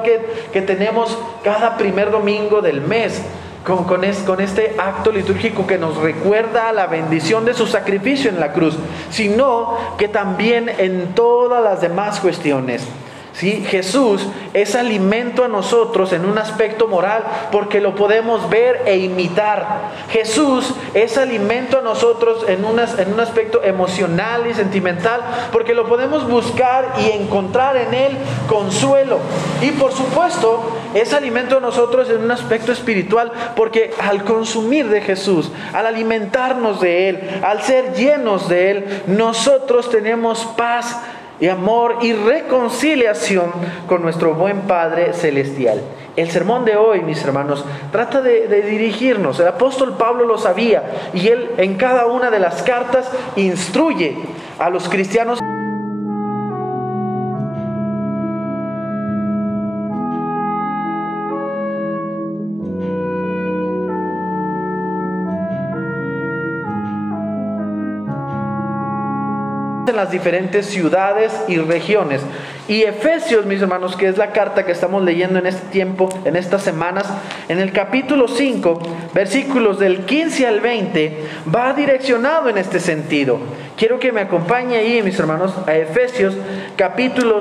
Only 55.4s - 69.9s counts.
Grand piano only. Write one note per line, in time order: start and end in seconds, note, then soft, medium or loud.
55.40 57.31 C2 soft
55.40 56.27 C3 soft
55.40 55.51 G#3 soft
55.40 55.74 D#4 soft
55.60 55.96 G#3 soft
55.83 56.19 D#4 soft
56.05 56.41 G#3 soft
56.27 56.63 C3 soft
56.50 56.85 G#3 soft
56.72 57.06 C3 soft
56.93 57.27 G#3 soft
57.14 57.35 C3 soft
57.35 59.87 C#2 soft
57.56 57.90 G#2 soft
57.77 58.11 G#3 soft
58.00 58.33 C#4 soft
58.21 58.55 E4 soft
58.42 58.76 C#4 soft
58.63 58.98 E4 soft
58.84 59.19 G#3 soft
59.07 59.40 G#2 soft
59.26 59.61 G#3 soft
59.48 59.82 G#2 soft
59.69 59.91 G#3 soft
59.91 62.56 E2 soft
60.12 60.49 E3 soft
60.36 60.73 G#3 soft
60.60 60.98 C#4 soft
60.84 61.22 E4 soft
61.07 61.44 G#4 soft
61.30 61.66 E4 soft
61.53 61.88 G#3 soft
61.76 62.10 E3 soft
61.97 62.31 G#3 soft
62.18 62.51 E3 soft
62.39 62.60 G#3 soft
62.60 65.21 F#2 soft
62.81 63.15 D#3 soft
63.01 63.36 F#3 soft
63.23 63.57 A3 soft
63.45 63.79 D#4 soft
63.66 64.00 F#4 soft
63.87 64.22 D#4 soft
64.09 64.45 F#3 soft
64.31 64.68 D#3 soft
64.52 64.91 F#3 soft
64.77 65.15 D#3 soft
65.01 65.25 F#3 soft
65.26 66.61 G2 soft
65.51 65.89 C#3 soft
65.74 66.11 E3 soft
65.98 66.34 C#4 soft
66.22 66.57 E3 soft
66.43 66.66 E4 soft
66.67 68.02 G#2 soft
66.90 67.26 D#3 soft
67.14 67.50 G#3 soft
67.36 67.73 C4 soft
67.59 67.97 D#4 soft
67.82 68.06 C4 soft
68.07 69.87 C#2 soft
68.32 68.70 G#2 soft
68.56 68.94 E3 soft
68.82 69.19 G#3 soft
69.04 69.42 C#4 soft
69.28 69.66 G#3 soft
69.52 69.87 C#4 soft
69.76 69.87 E3 soft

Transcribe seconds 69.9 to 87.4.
en las diferentes ciudades y regiones. Y Efesios, mis hermanos, que es la carta que estamos leyendo en este tiempo, en estas semanas, en el capítulo 5, versículos del 15 al 20, va direccionado en este sentido. Quiero que me acompañe ahí, mis hermanos, a Efesios capítulo